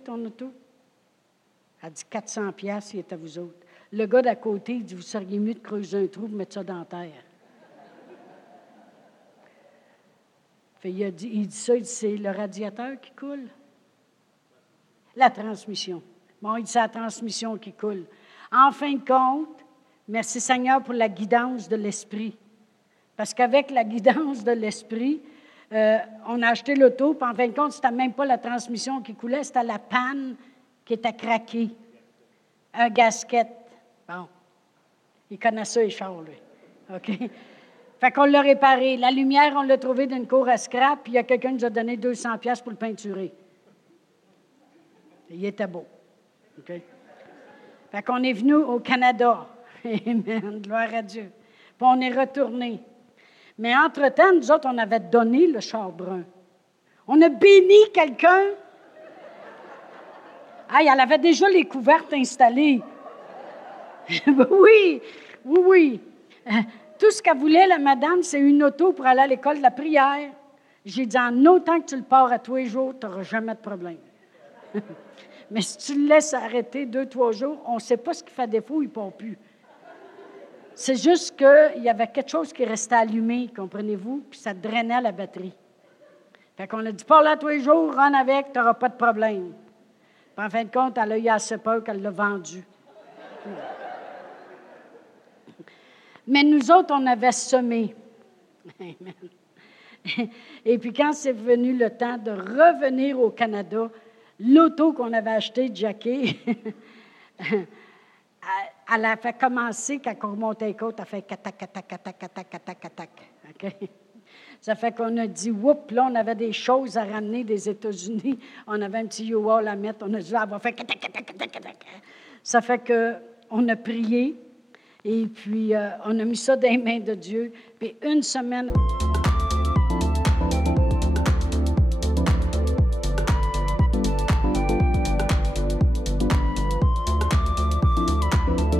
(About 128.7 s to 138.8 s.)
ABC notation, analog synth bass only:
X:1
M:4/4
L:1/8
Q:"Swing 16ths" 1/4=119
K:Ddor
V:1 name="Analog synth bass" clef=bass
z D,, D,, D,, z D,, D,, D,, | z D,, D,, D,, z D,, D,, D,, | z G,,, G,,, G,,, z G,,, G,,, G,,, | z G,,, G,,, G,,, z G,,, G,,, G,,, |
z D,, D,, D,, z D,, D,, D,, |]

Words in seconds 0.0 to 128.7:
ton auto? Elle a dit 400 pièces, il est à vous autres. Le gars d'à côté, il dit, vous seriez mieux de creuser un trou, de mettre ça dans la terre. Il, a dit, ça, c'est le radiateur qui coule. La transmission. Bon, il dit c'est la transmission qui coule. En fin de compte, merci Seigneur pour la guidance de l'Esprit. Parce qu'avec la guidance de l'Esprit, euh, on a acheté l'auto, puis en fin de compte, c'était même pas la transmission qui coulait, c'était la panne qui était craquée. Un gasket. Bon. Il connaît ça, les lui. OK? Fait qu'on l'a réparé. La lumière, on l'a trouvé d'une cour à scrap, puis il y a quelqu'un qui nous a donné 200 pièces pour le peinturer. Il était beau. OK? Fait qu'on est venu au Canada. Amen. Gloire à Dieu. Puis on est retourné. Mais entre-temps, nous autres, on avait donné le char brun. On a béni quelqu'un. Ah, elle avait déjà les couvertes installées. oui, oui, oui. Tout ce qu'elle voulait, la madame, c'est une auto pour aller à l'école de la prière. J'ai dit, en autant que tu le pars à tous les jours, tu n'auras jamais de problème. Mais si tu le laisses arrêter deux, trois jours, on ne sait pas ce qui fait défaut, il ne part plus. C'est juste qu'il y avait quelque chose qui restait allumé, comprenez-vous, puis ça drainait la batterie. Fait qu'on a dit, parle là tous les jours, run avec, tu n'auras pas de problème. Puis en fin de compte, elle a eu assez peur qu'elle l'a vendu. Mais nous autres, on avait semé. Et puis quand c'est venu le temps de revenir au Canada, L'auto qu'on avait acheté, Jackie, elle a fait commencer, quand on remontait les côtes, elle fait catac, catac, catac, catac, catac, catac. Ça fait qu'on a dit, whoop, là, on avait des choses à ramener des États-Unis. On avait un petit U-Haul à mettre. On a dit, ah, faire catac, catac, catac, catac. Ça fait qu'on a prié et puis euh, on a mis ça dans les mains de Dieu. Puis une semaine